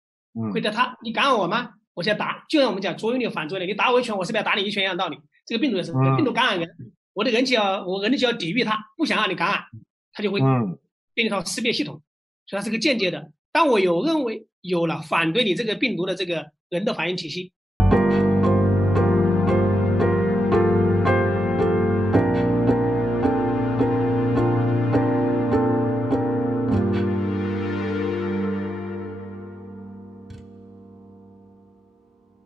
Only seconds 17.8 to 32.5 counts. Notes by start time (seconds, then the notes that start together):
Already playing: D4 F#4 A4 C5 D5 F#5
17.91 G1 G2 F3 G3 A#3 F4 G4 A#4
18.43 F4 G4 C5
18.95 F4 G4 A#4
19.47 F4 G4 C5
20.00 F4 G4 A#4
20.52 F4 G4 A4
21.05 F4 G4 C5
21.59 F4 G4 A4
22.13 A#1 A#2 C4 D4 F4 A#4
22.67 C4 D4 A#4
23.23 C4 D4 A4
23.79 C4 D4 A#4
24.35 C4 D4 F4
24.93 C4 D4 A#4
25.51 C4 D4 A4
26.11 C4 D4 A#4
26.68 G2 G3 A#3 D4 F4 A4 A#4
26.74 G4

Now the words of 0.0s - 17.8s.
嗯。会对它，你感染我吗？我先打，就像我们讲作用力反作用力，你打我一拳，我是不是要打你一拳一样道理？这个病毒也是，病毒感染人，我的人体要，我人体就要抵御它，不想让你感染，它就会建一套识别系统，所以它是个间接的。当我有认为有了反对你这个病毒的这个人的反应体系，